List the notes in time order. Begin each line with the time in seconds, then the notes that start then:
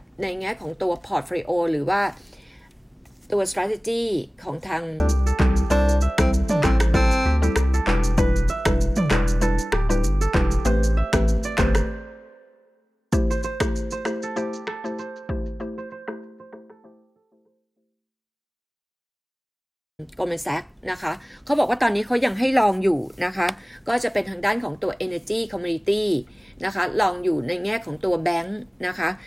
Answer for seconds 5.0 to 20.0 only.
Already playing: D2 E4 G4 A4 C5 D5
5.09 C2, shaker
5.26 A4, shaker
5.39 C2 G3 C4 E4 G4 A4, kick, clap
5.56 shaker
5.70 C2 G3 C4 D4 E4 A4 C5, shaker
5.89 shaker
6.01 E5, shaker
6.18 C2 G3 C4 E4 A4, finger snap, kick, cross-stick, shaker
6.34 shaker
6.49 D4 D5, mid tom, shaker
6.63 A1 G3 C4 E4 A4 C5, finger snap, kick, cross-stick, clap, shaker
6.80 finger snap, cross-stick, shaker
6.94 G3 C4 E4 A4, kick, shaker
7.11 shaker
7.25 D2 G4
7.42 G3 C4 E4 G4 A4, shaker
7.56 C2, finger snap, cross-stick, shaker
7.74 A4, shaker
7.87 E1 G3 D4 E4 G4 B4, clap
8.04 shaker
8.18 G3 D4 E4 B4, kick, shaker
8.36 shaker
8.48 E5, shaker
8.65 E1 G3 D4 E4 B4, finger snap, kick, cross-stick, shaker
8.81 shaker
8.96 D5, mid tom, shaker
9.10 E1 G3 D4 E4 B4, finger snap, cross-stick, clap, shaker
9.28 shaker
9.41 G3 D4 E4 A4 B4, shaker
9.59 shaker
9.72 D1 G4, finger snap, cross-stick
9.89 G3 D4 E4 G4 B4, shaker
10.03 G1, shaker
10.21 A4, shaker
10.34 E1 G3 D4 E4 G4 B4, kick, clap
10.51 shaker
10.65 A1 A3 C4 G4 B4 C5, shaker
10.84 shaker
10.97 E5
11.13 A1 A3 C4 G4 B4, finger snap, kick, cross-stick, shaker
11.28 shaker
11.43 D5, shaker
11.58 G1 A3 C4 G4 B4 C5, finger snap, kick, cross-stick, clap, shaker
11.75 finger snap, cross-stick, shaker
13.12 A3 E4 G4 C5, kick, shaker
13.30 C5, shaker
13.43 C5, shaker
13.60 A3 E4 G4 C5, finger snap, kick, cross-stick, shaker
13.76 shaker
13.91 C5, shaker
14.05 A3 E4 G4 C5, finger snap, cross-stick, shaker
14.23 A4, shaker
14.36 A3 E4 G4 C5, shaker
14.53 shaker
14.67 A4, finger snap, cross-stick
14.84 A3 E4 G4 C5, shaker
14.99 C5, shaker
15.16 shaker
15.29 A3 E4 G4 C5, kick
15.46 shaker
15.60 A3 E4 G4 C5, shaker
15.78 C5, shaker
15.91 C5, shaker
16.08 A3 E4 G4 C5, finger snap, cross-stick, shaker
16.23 shaker
16.38 C5, shaker
16.53 A3 E4 G4 C5, finger snap, cross-stick, shaker
16.70 A4, finger snap, cross-stick
16.84 A3 E4 G4 C5
17.01 shaker
17.16 A4
17.32 A3 E4 G4 C5
17.45 C5, finger snap, cross-stick
17.76 A3 E4 G4 C5